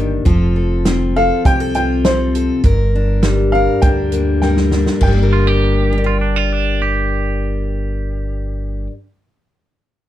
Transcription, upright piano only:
1.16 F5
1.46 G5
1.75 G5
2.05 C5
3.52 F5
3.82 G5
4.42 G5
5.03 G5

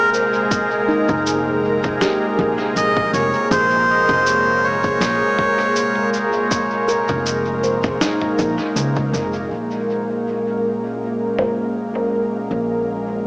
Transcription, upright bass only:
1.09 F1
2.39 A#1
2.76 A#1
3.13 F1
3.51 A#1
4.09 F1
5.01 A#1
7.09 F1
8.39 A#1
8.76 C#2
9.13 F1
9.51 A#1
12.51 A#1

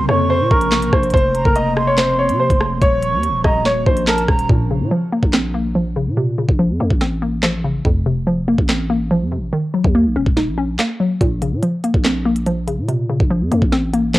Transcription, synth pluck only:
4.50 A#2
4.71 C#3
4.91 F3
5.12 A#3
5.33 C4
5.54 A#3
5.75 F3
5.96 C#3
6.17 C3
6.38 C#3
6.59 F3
6.80 A#3
7.01 C4
7.22 A#3
7.43 F3
7.64 C#3
7.85 F2
8.06 C3
8.27 F3
8.48 A#3
8.69 C4
8.90 A#3
9.11 F3
9.32 C3
9.53 D#3
9.74 F#3
9.95 A#3
10.16 C#4
10.37 D#4
10.58 C#4
10.79 A#3
11.00 F#3
11.21 A#2
11.42 C#3
11.63 F3
11.84 A#3
12.05 C4
12.25 A#3
12.47 F3
12.67 C#3
12.88 C3
13.10 C#3
13.30 F3
13.52 A#3
13.72 C4
13.93 A#3
14.14 F3

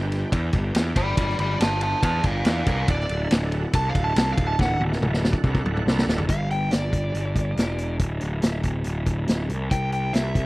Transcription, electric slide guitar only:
0.97 D5 B5
1.18 D5 B5
1.40 D5 B5
1.61 F5 A5
1.83 F5 A5
2.03 F5 A5
2.26 D5 F5
2.47 D5 F5
2.68 D5 F5
2.91 D5
3.75 A5
3.89 F5
4.04 A5
4.18 A5
4.32 F5
4.47 A5
4.61 F#5
6.30 F5
6.51 G5
6.72 D5
9.71 G5
9.93 G5
10.13 E5

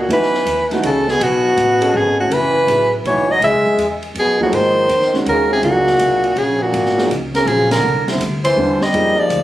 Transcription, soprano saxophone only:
0.00 F#4
0.13 B4
0.86 A4
1.10 G#4
1.23 F#4
1.96 G#4
2.20 F#4
2.34 B4
3.07 C#5
3.31 D#5
3.44 E5
4.19 G#4
4.43 F#4
4.55 C5
5.29 A#4
5.53 G#4
5.64 F#4
6.38 G#4
6.62 F#4
7.35 A#4
7.48 G#4
7.72 A#4
8.45 C5
8.83 D#5
9.19 D5

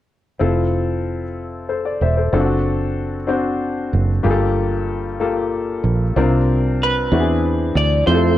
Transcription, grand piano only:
0.39 C4 E4 F4 A4
1.69 A4 C5
1.85 D5
2.02 C5 E5
2.17 A4 C5
2.33 C4 D4 F4 A4
2.40 F#4
3.27 C4 D4 F#4 C5
4.23 G2 A#3 F4 G4 G#4
4.31 A4
5.20 A#3 F4 G4 A4
6.16 C3 C4 D4 F4 A#4
7.12 E3 C4 D4 E4 F#4
7.19 G#4
8.07 C4 E4 F4 G4
8.15 A4

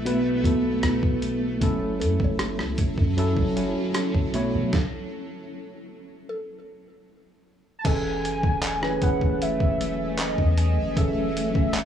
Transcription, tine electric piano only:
Already playing: B2 B3 E4 A4
0.05 B2 B3 E4 B4
0.44 B2 B3 E4 A4
1.61 F#3 C#4 E4 A4
3.17 F#3 C#4 E4 A4
3.56 F#3 C#4 E4 F#4
4.34 B2 A3 E4 C#5
7.84 E3 C#4 G#4 A4
8.82 E3 C#4 G#4 B4
9.01 E3 C#4 G#4 B4
10.96 E3 C#4 G#4 A4

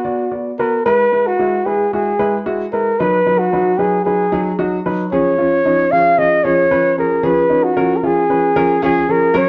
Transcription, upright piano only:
0.05 B3 F#4 D5
0.31 B3 F#4 D5
0.59 B3 F#4 B4
0.86 G#3 E4 B4
1.12 G#3 E4 B4
1.39 G#3 E4 F#4
1.66 G#3 E4 B4
1.93 G#3 E4 F#4
2.19 G#3 E4 B4
2.46 G#3 E4 F#4
2.73 G#3 E4 B4
3.00 F#3 D#4 B4
3.26 F#3 D#4 B4
3.53 F#3 D#4 B4
3.79 F#3 D#4 B4
4.06 F#3 D#4 B4
4.32 F#3 D#4 G#4
4.59 F#3 D#4 F#4
4.86 F#3 D#4 B4
5.12 F3 C#4 G#4
5.38 F3 C#4 F4
5.65 F3 C#4 D#4
5.92 F3 C#4 G#4
6.18 F3 C#4 G#4
6.45 F3 C#4 G#4
6.71 F3 C#4 B4
6.98 F3 C#4 G#4
7.23 F3 C#4 G#4
7.50 F3 C#4 D#4
7.77 F3 C#4 A#4
8.03 F3 C#4 F4
8.30 F3 C#4 B4
8.56 F3 C#4 A#4
8.82 F3 C#4 G#4 F5
9.09 F3 C#4 G#4
9.34 F#3 C#4 A#4

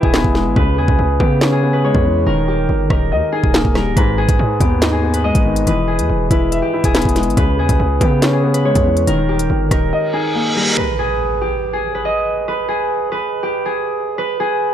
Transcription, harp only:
Already playing: B4 D#5
0.04 G#4
0.56 B4
0.78 G#4
1.20 G4
1.52 G#4
1.73 B4
1.84 C#5
2.26 A#4
2.48 G4
2.90 A#4
3.32 G#4
3.75 A#4
3.96 B4
4.18 G#4
4.60 G4
4.92 G#4
5.14 B4
5.24 D#5
5.67 B4
5.88 G#4
6.31 B4
6.62 G4
6.85 G#4
7.37 B4
7.59 G#4
8.01 G4
8.33 G#4
8.54 B4
8.65 C#5
9.07 A#4
9.29 G4
9.71 A#4
10.13 G#4
10.56 A#4
10.77 B4
10.99 G#4
11.41 G4
11.73 G#4
11.95 B4
12.05 D#5
12.48 B4
12.68 G#4
13.12 B4
13.43 G4
13.65 G#4
14.18 B4
14.40 G#4

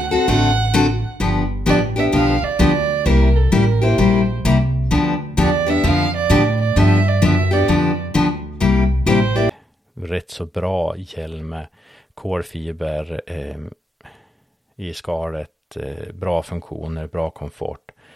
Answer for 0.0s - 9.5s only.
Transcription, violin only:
Already playing: F#5
0.12 F#5
1.69 D5
1.99 E5
2.15 F5
2.44 D5
3.08 A#4
3.36 A4
3.54 A#4
3.83 C5
5.40 D5
5.70 E5
5.87 F5
6.17 D5
6.62 D5
6.78 E5
7.09 D5
7.24 E5
7.53 D5
9.08 C5
9.36 D5

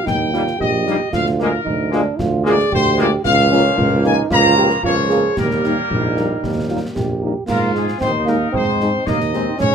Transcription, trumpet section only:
0.06 G5
0.61 D#5
1.14 F5
1.41 A#4
2.46 D5
2.73 C5
2.99 D5
3.25 F5
4.06 G#5
4.32 A#5
4.84 C#5
5.38 A#4
7.50 A#4
7.76 G#4
8.01 C5
8.28 A#4
8.54 C5
9.06 D#5
9.60 C#5

